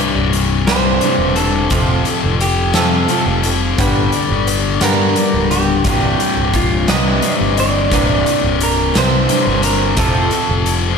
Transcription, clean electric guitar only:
0.67 1.36 C5 medium
1.36 2.41 A4 medium
2.41 2.75 G4 medium
2.75 3.48 A4 medium
4.84 5.50 A#4 medium
5.51 6.50 G4 medium
6.56 6.90 F4 medium
6.89 7.59 D#5 loud
7.60 8.58 D5 medium
8.63 8.97 A#4 medium
8.98 9.64 C5 loud
9.64 9.98 A#4 medium
9.98 10.71 A4 medium

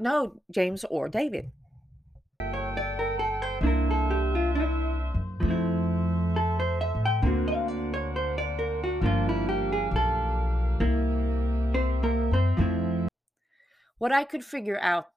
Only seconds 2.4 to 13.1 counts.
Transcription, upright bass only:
2.40 3.57 G1 medium
3.61 5.10 C2 medium
5.14 5.40 F#2 medium
5.43 6.90 F2 medium
6.95 7.20 A2 soft
7.22 8.98 D2 medium
9.02 9.87 G1 medium
9.91 10.76 B1 medium
10.80 12.27 C2 medium
12.31 12.57 F#2 medium
12.58 13.09 F2 medium

